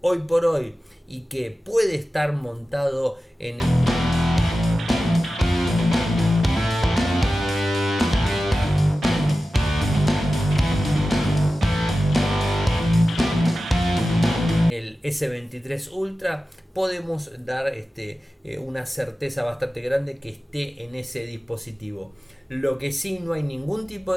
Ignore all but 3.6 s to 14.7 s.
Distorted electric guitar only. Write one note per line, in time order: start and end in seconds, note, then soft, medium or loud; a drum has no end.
3.60 3.81 E2 medium
3.60 3.81 B2 medium
3.86 4.38 E2 medium
3.86 4.37 B2 medium
3.86 4.37 E3 loud
4.38 4.50 A2 medium
4.38 4.50 E3 medium
4.51 4.72 A2 medium
4.51 4.72 E3 medium
4.89 5.01 C3 medium
4.89 5.01 G3 loud
5.01 5.13 A2 medium
5.01 5.15 E3 medium
5.14 muted distorted electric guitar stroke medium
5.39 5.65 F3 loud
5.39 5.66 C4 medium
5.39 5.66 F4 loud
5.66 5.77 A2 medium
5.66 5.78 E3 medium
5.79 5.90 A2 medium
5.79 5.91 E3 medium
5.91 6.04 A2 medium
5.91 6.04 E3 medium
6.05 6.16 A2 medium
6.05 6.17 E3 medium
6.17 6.39 A2 soft
6.17 6.39 E3 medium
6.43 6.57 C3 medium
6.43 6.56 G3 loud
6.56 6.82 A3 medium
6.56 6.83 E4 medium
6.56 6.83 A4 medium
6.82 6.95 A2 medium
6.82 6.95 E3 medium
6.96 7.21 F3 medium
6.96 7.21 C4 loud
6.96 7.22 F4 loud
7.22 7.99 G3 medium
7.22 8.00 D4 medium
7.22 7.99 G4 medium
8.00 8.11 E3 medium
8.00 8.12 B3 loud
8.12 8.25 A2 medium
8.12 8.25 E3 medium
8.25 8.51 G3 medium
8.25 8.51 D4 medium
8.25 8.51 G4 medium
8.51 8.63 G2 medium
8.51 8.63 D3 medium
8.64 8.85 G2 medium
8.64 8.86 D3 medium
9.03 9.15 A2 loud
9.03 9.16 E3 loud
9.16 9.28 G2 medium
9.16 9.29 D3 medium
9.29 muted distorted electric guitar stroke medium
9.55 9.80 D3 medium
9.55 9.81 A3 loud
9.55 9.81 D4 loud
9.81 9.93 G2 medium
9.81 9.94 D3 medium
9.95 10.06 G2 medium
9.95 10.06 D3 medium
10.07 10.19 G2 medium
10.07 10.19 D3 medium
10.20 10.32 G2 medium
10.20 10.32 D3 medium
10.33 10.54 G2 medium
10.33 10.54 D3 medium
10.59 10.71 E3 medium
10.59 10.72 B3 medium
10.72 10.83 G2 medium
10.72 10.84 D3 medium
10.84 10.95 G2 medium
10.84 10.96 D3 medium
10.96 11.09 G2 medium
10.96 11.09 D3 medium
11.10 11.22 G2 loud
11.10 11.23 D3 loud
11.23 11.45 G2 medium
11.23 11.45 D3 medium
11.62 11.88 A2 medium
11.62 11.88 E3 medium
11.62 11.88 A3 loud
11.89 12.10 G2 medium
11.89 12.10 D3 medium
12.15 12.66 G2 medium
12.15 12.66 D3 medium
12.15 12.66 G3 medium
12.67 12.78 A2 medium
12.67 12.78 E3 medium
12.79 13.00 A2 medium
12.79 13.00 E3 medium
13.18 13.31 C3 medium
13.18 13.31 G3 loud
13.32 13.44 A2 medium
13.32 13.45 E3 medium
13.45 muted distorted electric guitar stroke medium
13.71 13.96 F3 medium
13.71 13.96 C4 loud
13.71 13.96 F4 loud
13.97 14.08 A2 medium
13.97 14.09 E3 medium
14.09 14.22 A2 medium
14.09 14.22 E3 medium
14.23 14.35 A2 medium
14.23 14.35 E3 medium
14.36 14.48 A2 medium
14.36 14.49 E3 medium
14.49 14.70 A2 medium
14.49 14.70 E3 medium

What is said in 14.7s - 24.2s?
el S23 Ultra, podemos dar este, eh, una certeza bastante grande que esté en ese dispositivo. Lo que sí no hay ningún tipo